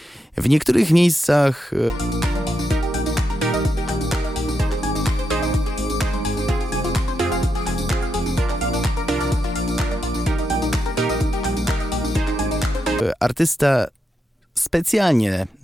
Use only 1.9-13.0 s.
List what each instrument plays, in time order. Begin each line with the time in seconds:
Already playing: analog synth pad D3 F3 A#3, synth pluck D4 F4 A#4, synth texture D6
2.00 detuned saw bass A#1, synth arpeggio sound F5, open hi-hat
2.12 detuned saw bass A#1, closed hi-hat, tambourine, high conga
2.23 synth pluck D4 F4 A#4, synth arpeggio sound A#5, kick, clap, closed hi-hat, tambourine
2.35 synth arpeggio sound D5, closed hi-hat, tambourine, low conga
2.47 detuned saw bass A#1, synth arpeggio sound F4, open hi-hat
2.59 detuned saw bass A#1, tambourine, high conga
2.70 analog synth pad D#3 G3 A#3, synth arpeggio sound D#4, synth pluck D#4 G4 A#4, kick, closed hi-hat, tambourine
2.83 synth arpeggio sound G4, closed hi-hat, tambourine
2.94 detuned saw bass A#1, synth arpeggio sound G5, open hi-hat, high conga, low conga
3.06 detuned saw bass A#1, synth arpeggio sound D#4, closed hi-hat, tambourine
3.17 synth arpeggio sound A#5, kick, clap, closed hi-hat, tambourine
3.30 synth arpeggio sound A#4, closed hi-hat, tambourine, high conga
3.41 detuned saw bass A#2, synth arpeggio sound D#4, synth pluck D#4 G4 A#4, open hi-hat
3.54 detuned saw bass A#1, synth arpeggio sound D#5, closed hi-hat, tambourine
3.65 synth arpeggio sound D#4, kick, closed hi-hat, tambourine, high conga
3.77 synth arpeggio sound G4, closed hi-hat, tambourine
3.88 detuned saw bass A#1, synth arpeggio sound G5, clap, open hi-hat
4.01 detuned saw bass A#1, closed hi-hat, tambourine, high conga
4.12 synth pluck D#4 G4 A#4, synth arpeggio sound A#5, kick, clap, closed hi-hat
4.24 synth arpeggio sound D#5, closed hi-hat, tambourine
4.36 detuned saw bass A#1, synth arpeggio sound G4, open hi-hat
4.48 detuned saw bass A#1, tambourine, high conga
4.59 analog synth pad G#3 C4, synth arpeggio sound D#4, synth pluck D#4 G#4 C5, kick, closed hi-hat, tambourine
4.71 synth arpeggio sound G#4, clap, closed hi-hat, tambourine
4.83 detuned saw bass G#1, synth arpeggio sound G#5, open hi-hat, high conga
4.95 detuned saw bass G#1, synth arpeggio sound D#4, closed hi-hat, tambourine
5.06 synth arpeggio sound C6, kick, clap, closed hi-hat
5.19 synth arpeggio sound C5, closed hi-hat, tambourine, high conga
5.30 detuned saw bass A#1, synth arpeggio sound D#4, synth pluck D#4 G#4 C5, open hi-hat
5.42 detuned saw bass A#1, synth arpeggio sound D#5, closed hi-hat, tambourine
5.54 synth arpeggio sound D#4, kick, closed hi-hat, tambourine, high conga
5.66 synth arpeggio sound G#4, closed hi-hat, tambourine
5.78 detuned saw bass G#1, open hi-hat
5.90 detuned saw bass G#1, closed hi-hat, tambourine, high conga
6.01 synth pluck D#4 G#4 C5, synth arpeggio sound C5, kick, clap, closed hi-hat
6.13 synth arpeggio sound C5, closed hi-hat, tambourine, low conga
6.25 detuned saw bass G#1, synth arpeggio sound G#5, open hi-hat
6.37 detuned saw bass G#1, tambourine, high conga
6.48 analog synth pad F3, synth pluck C4 F4 G#4, synth arpeggio sound F4, kick, closed hi-hat, tambourine
6.60 synth arpeggio sound F4, closed hi-hat, tambourine
6.72 detuned saw bass F1, synth arpeggio sound G#5, open hi-hat, high conga, low conga
6.84 detuned saw bass F1, synth arpeggio sound F4, closed hi-hat, tambourine
6.96 synth arpeggio sound C6, kick, clap, closed hi-hat, tambourine
7.08 synth arpeggio sound C5, closed hi-hat, tambourine, high conga
7.19 detuned saw bass F2, synth pluck C4 F4 G#4, synth arpeggio sound F4, open hi-hat
7.32 detuned saw bass F1, synth arpeggio sound F5, closed hi-hat, tambourine
7.43 synth arpeggio sound F4, kick, closed hi-hat, tambourine, high conga
7.55 synth arpeggio sound G#4, closed hi-hat, tambourine
7.66 detuned saw bass F1, synth arpeggio sound G#5, clap, open hi-hat
7.78 detuned saw bass F1, closed hi-hat, tambourine, high conga
7.90 synth pluck C4 F4 G#4, synth arpeggio sound C6, kick, clap, closed hi-hat
8.02 synth arpeggio sound F5, closed hi-hat, tambourine
8.14 detuned saw bass F1, synth arpeggio sound G#4, open hi-hat
8.26 detuned saw bass F1, tambourine, high conga
8.37 analog synth pad F3 A#3 D4, synth pluck D4 F4 A#4, synth arpeggio sound D4, kick, closed hi-hat, tambourine
8.49 synth arpeggio sound D4, clap, closed hi-hat, tambourine
8.61 detuned saw bass A#1, synth arpeggio sound F5, open hi-hat, high conga
8.73 detuned saw bass A#1, synth arpeggio sound D4, closed hi-hat, tambourine
8.84 synth arpeggio sound A#5, kick, clap, closed hi-hat
8.96 synth arpeggio sound A#4, closed hi-hat, tambourine, high conga
9.08 detuned saw bass C2, synth arpeggio sound D4, synth pluck D4 F4 A#4, open hi-hat
9.20 detuned saw bass C2, synth arpeggio sound D5, closed hi-hat, tambourine
9.32 synth arpeggio sound D4, kick, closed hi-hat, tambourine, high conga
9.44 synth arpeggio sound F4, closed hi-hat, tambourine
9.55 detuned saw bass A#1, synth arpeggio sound F5, open hi-hat
9.68 detuned saw bass A#1, closed hi-hat, tambourine, high conga
9.79 synth pluck D4 F4 A#4, synth arpeggio sound A#5, kick, clap, closed hi-hat
9.91 synth arpeggio sound D5, closed hi-hat, tambourine, low conga
10.03 detuned saw bass A#1, synth arpeggio sound F4, open hi-hat
10.14 detuned saw bass A#1, tambourine, high conga
10.26 analog synth pad G3 A#3 D#4, synth pluck D#4 G4 A#4, synth arpeggio sound D#4, kick, closed hi-hat, tambourine
10.38 synth arpeggio sound D#4, closed hi-hat, tambourine
10.50 detuned saw bass A#1, synth arpeggio sound G5, open hi-hat, high conga, low conga
10.62 detuned saw bass A#1, synth arpeggio sound D#4, closed hi-hat, tambourine
10.73 synth arpeggio sound A#5, kick, clap, closed hi-hat, tambourine
10.86 synth arpeggio sound A#4, closed hi-hat, tambourine, high conga
10.97 detuned saw bass A#2, synth pluck D#4 G4 A#4, synth arpeggio sound D#4, open hi-hat
11.09 detuned saw bass A#1, synth arpeggio sound D#5, closed hi-hat, tambourine
11.20 synth arpeggio sound D#4, kick, closed hi-hat, tambourine, high conga
11.33 synth arpeggio sound G4, closed hi-hat, tambourine
11.44 detuned saw bass A#1, synth arpeggio sound G5, clap, open hi-hat
11.57 detuned saw bass A#1, closed hi-hat, tambourine, high conga
11.68 synth pluck D#4 G4 A#4, synth arpeggio sound A#5, kick, clap, closed hi-hat
11.80 synth arpeggio sound D#5, closed hi-hat, tambourine
11.92 detuned saw bass A#1, synth arpeggio sound G4, open hi-hat
12.04 detuned saw bass A#1, tambourine, high conga
12.15 analog synth pad G#3 C4, synth arpeggio sound D#4, synth pluck D#4 G#4 C5, kick, closed hi-hat, tambourine
12.27 synth arpeggio sound D#4, clap, closed hi-hat, tambourine
12.39 detuned saw bass G#1, synth arpeggio sound G#5, open hi-hat, high conga
12.51 detuned saw bass G#1, synth arpeggio sound D#4, closed hi-hat, tambourine
12.62 synth arpeggio sound C6, kick, clap, closed hi-hat
12.75 synth arpeggio sound C5, closed hi-hat, tambourine, high conga
12.86 detuned saw bass A#1, synth arpeggio sound D#4, synth pluck D#4 G#4 C5, open hi-hat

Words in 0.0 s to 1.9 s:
w niektórych miejscach